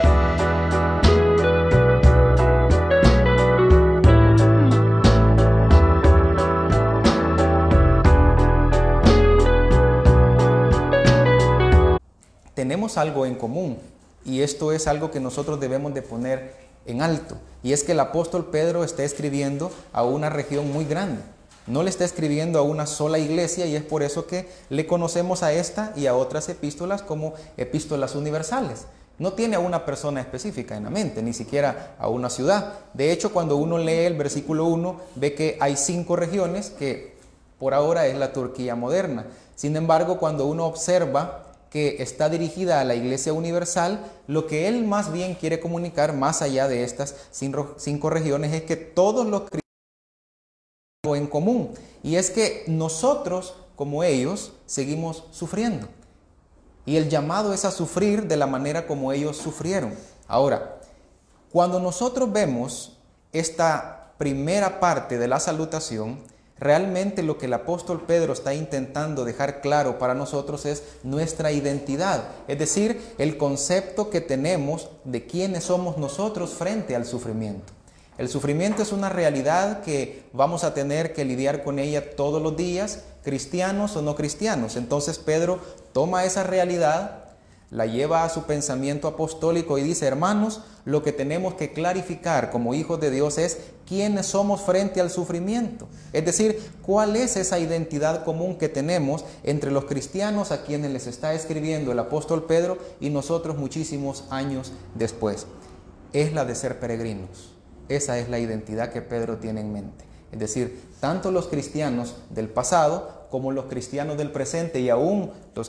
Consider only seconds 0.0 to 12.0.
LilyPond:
<<
  \new Staff \with { instrumentName = "Electric slide guitar" } { \time 12/8 \key e \mixolydian \tempo 4. = 60 r4. gis'8 b'2~ b'16 cis''8 b'8 fis'8. | e'4 r1 r4 | r4. gis'8 b'2~ b'16 cis''8 b'8 fis'8. | }
  \new Staff \with { instrumentName = "Grand piano" } { \time 12/8 \key e \mixolydian <fis' gis' b' d''>8 <fis' gis' b' d''>8 <fis' gis' b' d''>8 <fis' gis' b' e''>8 <fis' gis' b' d''>8 <fis' gis' b' d''>8 <fis' gis' b' d''>8 <fis' gis' b' e''>8 <fis' gis' b' d''>8 <fis' gis' b' cis''>8 <fis' gis' b' d''>8 <fis' gis' b' d''>8 | <e' g' b' cis''>8 <e' g' b' cis''>8 <e' g' b' e''>8 <e' g' b' cis''>8 <e' g' b' cis''>8 <e' g' b' e''>8 <e' g' b' cis''>8 <e' g' b' cis''>8 <e' g' b' e''>8 <e' g' b' cis''>8 <e' g' b' cis'' g''>8 <e' g' b' cis'' e''>8 | <d' fis' gis' b'>8 <d' fis' gis' b'>8 <d' fis' gis' d''>8 <d' fis' gis' cis''>8 <d' fis' gis' b'>8 <d' fis' gis' b'>8 <d' fis' gis' b'>8 <d' fis' gis' b'>8 <d' fis' gis' b'>8 <d' fis' gis' b'>8 <d' fis' gis' b'>8 <d' fis' gis' b'>8 | }
  \new Staff \with { instrumentName = "Tonewheel organ" } { \time 12/8 \key e \mixolydian <gis d' e' b'>1. | <f gis d' ais'>8 <g cis' e' a'>1~ <g cis' e' a'>4. | <e b d' gis'>1. | }
  \new Staff \with { instrumentName = "Upright bass" } { \clef bass \time 12/8 \key e \mixolydian e,4. e,4 b,,8 b,,4 e,8 b,,4 e8 | a,,4. a,,4 e,8 e,4 a,,8 e,4 f,,8 | e,,4. e,,4 b,,8 b,,4 e,,8 b,,4 e,8 | }
  \new DrumStaff \with { instrumentName = "Drums" } \drummode { \time 12/8 <hh bd>8 hh8 hh8 <hh sn>8 hh8 hh8 <hh bd>8 hh8 hh8 <hh sn>8 hh8 <hh bd>8 | <hh bd>8 hh8 hh8 <hh sn>8 hh8 <hh bd sn>8 <hh bd>8 hh8 hh8 <hh sn>8 hh8 <hh bd>8 | <hh bd>8 hh8 hh8 <hh sn>8 hh8 hh8 <hh bd>8 hh8 hh8 <hh sn>8 hh8 <hh bd>8 | }
>>